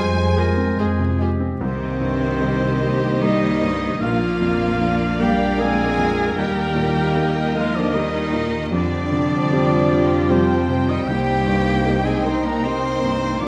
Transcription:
Already playing: F2 F3 G3 G#3 C4 F4 C5 G#5
0.16 G#3
0.36 G#3 F4 G#4 A#4 C5
0.57 C4
0.79 F2 G#3 F4 G#4 C5
0.99 C3
1.19 G#3 F4 G4 G#4 C5
1.40 C4
1.61 C2 C3 D#3 A#3 C4 D#4 G4 C5 D#5
2.01 G2 G3
2.40 G3 D#4 A#4
2.81 G3 A#4
3.21 D#3 G3 D#4 G4 A#4 D#5
3.61 G2 D#4
4.01 A#1 A#2 F3 A#3 D4 F4 A#4 D5 F5
4.40 F2 F3
4.80 A#3 D4 A#4
5.19 G3 A#3 G4 A#4 G5
5.57 G#3 A#3 C4 D4 G#4 A#4 G#5
5.98 F2
6.36 D#2 D#3 G3 A#3 D#4 G4 D#5 G5
6.75 A#2 A#3
7.15 A#3 D#4 G4
7.55 F3 G#3 A#3 F4 D#5 F5
7.74 D3 F3 D4 D5
7.93 D#3 G3 A#3 D#4 G4 A#4 D#5
8.33 A#2 G4
8.71 F2 D3 F3 G3 D4 F4 C5 D5 G5
9.11 C3 G3
9.51 G3 C4 G4
9.89 G3 C5
10.28 C3 F3 G3 C4 G4 C5
10.67 C3 C4
10.87 D#3 G3 D#4 D#5
11.06 C2 C3 G3 A#3 D#4 G4 G5
11.45 G2 G3
11.84 A#3 D#4 G4
12.04 G#3 C4 G#4 G#5
12.23 A#3 C4 D#4 A#4 C5 C6
12.44 A#3 D4 A#4 A#5
12.62 A#3 C4 D#4 G4 C5 C6
13.01 G2 D#4
13.41 A#1 A#2 D4 F4 D5 F5 A#5 D6

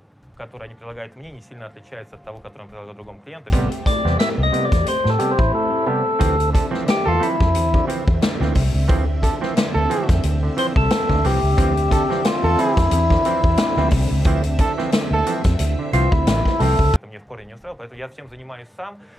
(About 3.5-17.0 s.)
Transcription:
Already playing: A3 C4 G4
3.52 A1 C3 G3 B3, kick, closed hi-hat
3.72 closed hi-hat
3.86 A2 D5, kick, closed hi-hat
4.05 E2 C3 G3 B3, snare
4.19 A2 E5, snare, closed hi-hat
4.38 C2
4.43 D#5
4.52 C3 G3 B3, closed hi-hat
4.65 D5
4.71 E2 G3, kick, snare, closed hi-hat
4.86 G3 B3 C5, muted fingered electric bass stroke, closed hi-hat
5.04 A2, snare
5.10 A4
5.19 C3 G3 B3 G4, closed hi-hat
5.31 C5
5.38 A1 E4, kick
5.53 A2 A4
5.86 C3 G3 B3 A4
6.06 G3 B3
6.19 D2 D3 E3 F3 C4 E5, kick, closed hi-hat
6.40 closed hi-hat
6.53 D3 A4, kick, closed hi-hat
6.71 E3 F3 C4, snare
6.86 D3 G4, snare, closed hi-hat
7.06 E2 F4 A4
7.20 E3 F3 C4 E4, closed hi-hat
7.40 F2 F3 C4, kick, snare
7.55 E2 F3 C4, closed hi-hat
7.74 D3, kick
7.87 E3 F3 C4, closed hi-hat
8.08 E2, kick
8.22 D3, snare, closed hi-hat
8.41 D2 E3 F3 C4, snare
8.55 C2 F3 C4, kick, open hi-hat
8.74 C#2
8.88 D2 E3 F3 C4, kick, closed hi-hat
9.23 D3 A4, kick, closed hi-hat
9.41 E3 F3 C4, snare
9.56 D3, snare, closed hi-hat
9.74 D2 A4
9.90 E3 F3 C4, closed hi-hat
10.09 F2 F3 C4, kick, snare, closed hi-hat
10.23 D2 F3 C4, closed hi-hat
10.43 D3
10.57 E3 F3 C4 C5, closed hi-hat
10.76 C2 A4, kick
10.90 F3 C4, snare, closed hi-hat
11.10 D2 D3, kick, snare
11.24 C2 E3 F3 C4 G4, open hi-hat
11.43 C#2
11.57 D2 E3 F3 C4, kick, closed hi-hat
11.77 closed hi-hat
11.91 D3 A4, kick, closed hi-hat
12.10 E3 F3 C4, snare
12.25 D3 F4, snare, closed hi-hat
12.44 E2 A4
12.58 E3 F3 C4 E4, closed hi-hat
12.77 F2 F3 C4, kick, snare, closed hi-hat
12.91 E2 F3 C4, closed hi-hat
13.10 D3, kick, snare
13.25 E3 F3 C4, closed hi-hat
13.44 E2, kick
13.57 D3, snare, closed hi-hat
13.77 D2 E3 F3 C4, snare
13.91 C2 F3 C4, kick, open hi-hat
14.11 C#2
14.25 D2 E3 F3 C4, kick, closed hi-hat
14.43 closed hi-hat
14.59 D3 A4, kick, closed hi-hat
14.78 E3 F3 C4, snare
14.92 D3, snare, closed hi-hat
15.11 D2 A4
15.26 E3 F3 C4, closed hi-hat
15.44 F2 F3 C4, kick, snare, closed hi-hat
15.59 D2 F3 C4, closed hi-hat
15.79 D3
15.93 C2 E3 F3 C4 F4, closed hi-hat
16.12 D2 E4, kick
16.27 A1 D3, snare, closed hi-hat
16.45 kick, snare
16.59 C2 E3 F3 C4 A4, open hi-hat
16.79 C#2 F3 C4, kick

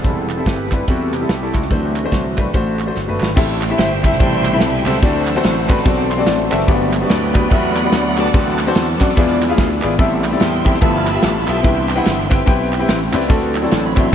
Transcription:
Already playing: C4 A4
0.03 E1 C3 E3 G3 B3 C4 E4 A4, kick, closed hi-hat
0.30 clap, closed hi-hat
0.37 G3 C4 E4 A4
0.46 G1 G4 B4, kick, snare, closed hi-hat
0.71 G3 C4 E4 B4, kick, clap, closed hi-hat
0.88 E2 G3 C4 E4 F#4 A4, kick, closed hi-hat
1.12 C3 G3 B3 C4 G4, clap, closed hi-hat
1.20 G3 C4 E4 A4
1.29 C2, snare, closed hi-hat
1.42 G3 C4 E4 A4
1.54 C#2 A3 C4 F#4, kick, clap, closed hi-hat
1.62 snare
1.71 D2 D3 E3 F#3 A3 C4 D4 F#4 C5, kick, closed hi-hat
1.96 clap, closed hi-hat
2.04 A3 D4 F#4 C5
2.12 C2, kick, snare, closed hi-hat
2.37 E3 F#3 A3 C4 D4 F#4 B4, kick, clap, closed hi-hat
2.53 A1 A3 D4 F#4 C5, kick, closed hi-hat
2.79 clap, closed hi-hat
2.86 A3 D4 F#4 C5
2.95 G1, snare
3.07 A3 D4 F#4 B4, mid tom
3.20 G#1, snare, clap
3.36 A1 A2 C4 E4 G4 A4 E5, kick, crash
3.62 clap, ride
3.69 C4 E4 G4 A4 E5
3.77 G1 C5 E5 G5, snare, ride
4.03 B2 C3 G3 C4 E4 G4 A4 E5, kick, clap, ride
4.12 snare
4.19 A1 C4 E4 G4 A4 D5 E5 G5 C6, kick, ride
4.45 clap, ride
4.52 C4 E4 G4 A4 E5 B5
4.61 C2, snare, ride
4.74 G#5
4.86 C#2 C4 E4 G4 A4 C5 E5 F#5 A5, clap, ride
4.94 snare
5.02 D2 D3 C4 D4 F#4 A4 D5, kick, ride
5.27 E3 F#3 C4, clap, ride
5.36 C4 D4 F#4 A4 C5
5.44 A1, snare, ride
5.68 C4 D4 F#4 A4 B4, kick, clap, ride
5.77 snare
5.84 B1 C4 D4 F#4 A4 D5, kick, ride
6.10 C6, clap, ride
6.17 C4 D4 F#4 A4 D5
6.26 A1 A5, snare, ride
6.50 F#1 C4 D4 F#4 A4 E5 A5, clap, ride
6.60 snare
6.67 G1 G2 F#3 A3 B3 D4 F#4 G4 D5, kick, ride
6.93 clap, ride
7.00 B3 D4 F#4 G4 D5
7.09 D2 B4 D5 G5, snare, ride
7.34 B3 D4 F#4 G4 B4, kick, clap, ride
7.50 E2 B3 D4 F#4 G4 D5 E5 F#5 B5, kick, ride
7.76 clap, ride
7.83 B3 D4 F#4 G4 D5 F#5 B5
7.92 D2, snare, ride
8.17 B3 D4 F#4 G4 D5 F#5 A5 D6, clap, ride
8.26 snare
8.34 D2 D3 E3 F#3 C4 D4 F#4 A4 D5, kick, ride
8.59 clap, ride
8.66 C4 D4 F#4 A4 C5
8.75 E2, snare, ride
9.00 F#2 C4 D4 F#4 A4 D5, kick, clap, ride
9.09 snare
9.16 E2 E3 F3 G#3 B3 D4 E4 F4 G#4 D5, kick, ride
9.42 clap, ride
9.48 B3 E4 F4 G#4 F5
9.58 D2, kick, snare, ride
9.82 G#1 B3 E4 F4 G#4 D5, clap, ride
9.98 A1 A2 G3 B3 C4 E4 G4 A4 E5, kick, ride
10.24 clap, ride
10.31 C4 E4 G4 A4 D5
10.40 E2 E5 G5 C6, snare, ride
10.64 C4 E4 G4 A4 E5, kick, clap, ride
10.74 snare
10.80 G1 G2 F3 A3 B3 E4 F4 G4 A4 E5 A5 B5 E6, kick, ride
10.97 F6
11.07 E6, clap, ride
11.14 B3 F4 G4 A4 E5
11.23 A1 D6, snare, ride
11.37 B5
11.46 B1 B3 F4 G4 A4 E5 G5 C6, clap, ride
11.63 C2 C3 E3 B3 C4 D4 E4 G4 B4 E5, kick, ride
11.89 clap, ride
11.96 C4 E4 G4 B4 F#5
12.05 G1, snare, ride
12.30 C4 E4 G4 B4 G5, kick, clap, ride
12.46 B1 C4 E4 G4 B4 G5, kick, ride
12.73 clap, ride
12.79 C4 E4 G4 B4 G5
12.88 A1, snare, ride
13.13 C#2 C4 E4 G4 B4 D5, clap, ride
13.21 snare
13.28 D2 D3 C4 D4 F#4 A4 D5, kick, ride
13.55 F#3 C4 E4, clap, ride
13.62 C4 D4 F#4 A4 D5
13.71 A1 A5, snare, ride
13.86 B5
13.96 C4 D4 F#4 A4 E5, kick, clap, ride
14.00 C6
14.11 E6

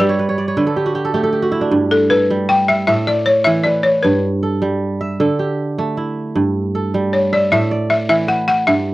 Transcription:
Already playing: G2 D4 B4 E5
0.00 G3 G4 D5
0.09 C#5
0.19 B4
0.29 C#5
0.38 D5
0.48 C#5
0.57 D3 B4
0.67 A4
0.76 G4
0.86 F#4
0.95 G4
1.05 A4
1.14 A3 G4
1.23 A4
1.33 G4
1.42 F#4
1.52 E4
1.61 D4
1.71 G2
1.91 A4
2.10 A4 B4
2.30 G3
2.49 G5
2.68 E5
2.87 A2 E5
3.07 D5
3.26 C#5
3.44 E3 E5
3.64 B4 D5
3.83 C#5
4.03 G2 B4
4.43 A4
4.62 G3
5.01 E5
5.20 D3 A4
5.39 G4
5.78 A3
5.97 E4
6.35 G2
6.75 A4
6.94 G3
7.13 C#5
7.32 D5 E5
7.52 A2 E5
7.71 D5
7.90 E5
8.09 E3 E5
8.28 B4 F#5
8.48 F#5
8.67 G2 E5

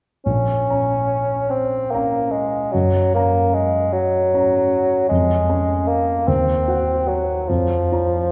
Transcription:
0.26 A#1 C#4
0.70 C#4 C#5 A#5
1.50 C4
1.91 A#3 C#4 C#5 A#5
2.31 G#3
2.72 F#2 F#3
3.14 A#3 C#4 C#5 A#5
3.54 G#3
3.93 F#3
4.33 C#4 C#5 A#5
5.09 F2 G#3
5.49 C#4 C#5 G#5
5.87 A#3
6.28 D#2 C4
6.68 F#4 C5 F#5
7.08 F#3
7.48 F2 F3
7.92 F4 C#5 A#5

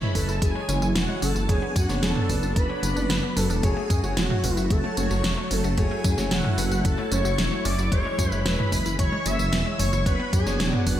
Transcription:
Already playing: E3 G#3 E4 B4 C#5 B5
0.02 G#3, mid tom
0.15 F#1 G#3 C#4 E4 A4 B4 A5, kick, open hi-hat, tambourine
0.28 F#1 E4, tambourine
0.42 F#1 E3 G#4 G#5, kick, closed hi-hat, tambourine
0.55 G#3 E4 C#5
0.69 F#1 G#3 C#4 E4 C#5, closed hi-hat, tambourine
0.82 F#1 E4, tambourine
0.95 E1 E3 F#4 F#5, snare, closed hi-hat, tambourine
1.09 G#3 E4 C#5
1.22 F#1 C#4 A4 A5, open hi-hat, tambourine
1.36 F#1 E4, tambourine
1.49 F#1 F#3 B3 D4 G#4 C#5 G#5, kick, closed hi-hat, tambourine
1.62 B3
1.75 F#2 C#4 F#4 F#5, kick, closed hi-hat, tambourine
1.89 F#1 B3 D4 C#5, snare, tambourine
2.02 E1 F#3 A4 A5, snare, closed hi-hat, tambourine
2.16 B3, mid tom
2.29 F#1 B3 C#4 D4 B4, kick, open hi-hat, tambourine
2.43 F#1 D4, tambourine
2.56 F#1 F#3 B4 B5, kick, closed hi-hat, tambourine
2.69 B3 D4 C#5
2.83 F#1 C#4, closed hi-hat, tambourine
2.96 F#1 B3 D4 D5, tambourine
3.10 F#1 F#3, snare, closed hi-hat, tambourine
3.23 B3
3.36 F#1 B3 C#4 D4 A4 B4 A5, open hi-hat, tambourine
3.50 E1 D4, tambourine
3.63 F#1 F#3 A3 F#4 G#4 C#5 G#5, kick, closed hi-hat, tambourine
3.77 A3
3.90 F#2 C#4, kick, closed hi-hat, tambourine
4.04 F#1 A3 F#4 C#5, tambourine
4.17 E1 F#3 F#4 F#5, snare, closed hi-hat, tambourine
4.30 A3, mid tom
4.44 F#1 A3 C#4 F#4 B4, kick, open hi-hat, tambourine
4.56 F#1 E4 F#4, tambourine
4.70 F#1 F#3 A4 A5, kick, closed hi-hat, tambourine
4.84 A3 F#4 C#5
4.97 F#1 A3 C#4 F#4 C#5 C#6, closed hi-hat, tambourine
5.11 F#1 F#4, tambourine
5.24 E1 F#3, snare, closed hi-hat, tambourine
5.37 A3 F#4 C#5
5.51 F#1 C#4 A4 A5, open hi-hat, tambourine
5.64 F#1 F#4, tambourine
5.77 F#1 F#3 A3 E4 F#4 G#4 C#5 G#5, kick, closed hi-hat, tambourine
5.91 A3
6.04 F#2 C#4, kick, closed hi-hat, tambourine
6.18 F#1 A3 F#4 C#5, snare, tambourine
6.31 E1 F#3 F#4 F#5, snare, closed hi-hat, tambourine
6.45 A3, mid tom
6.58 F#1 A3 C#4 F#4 B4, open hi-hat, tambourine
6.71 F#1 F#4, tambourine
6.85 F#1 F#3 A4 A5, kick, closed hi-hat, tambourine
6.98 A3 F#4 C#5
7.11 F#1 A3 C#4 F#4 C#5 C#6, closed hi-hat, tambourine
7.25 F#1 F#4, tambourine
7.38 E1 F#3, snare, closed hi-hat, tambourine
7.52 A3 F#4 C#5
7.65 F#1 C#4 D5 D6, open hi-hat, tambourine
7.78 F#1 F#4, tambourine
7.92 F#1 E3 G#3 E4 C#5 C#6, kick, closed hi-hat, tambourine
8.05 G#3
8.19 F#2 C#4, kick, closed hi-hat, tambourine
8.32 F#1 G#3 E4 B4 C#5, tambourine
8.45 E1 E3 B4 B5, snare, closed hi-hat, tambourine
8.59 G#3, mid tom
8.72 F#1 G#3 C#4 E4 B4, kick, open hi-hat, tambourine
8.86 F#1 E4, tambourine
8.99 F#1 E3 C#5 C#6, kick, closed hi-hat, tambourine
9.12 G#3 E4 C#5
9.26 F#1 G#3 C#4 E4 C#5 E5 E6, closed hi-hat, tambourine
9.39 F#1 E4, tambourine
9.53 E1 E3, snare, closed hi-hat, tambourine
9.66 G#3 E4 C#5
9.79 F#1 C#4 C#5 C#6, open hi-hat, tambourine
9.93 F#1 E4, tambourine
10.06 F#1 F#3 B3 D4 B4 C#5 B5, kick, closed hi-hat, tambourine
10.20 B3
10.33 F#2 C#4 G#4 G#5, kick, closed hi-hat, tambourine
10.46 F#1 B3 D4 C#5, snare, tambourine
10.60 E1 F#3, snare, closed hi-hat, tambourine
10.73 B3, mid tom
10.86 F#1 B3 C#4 D4 F#4 B4 F#5, kick, open hi-hat, tambourine

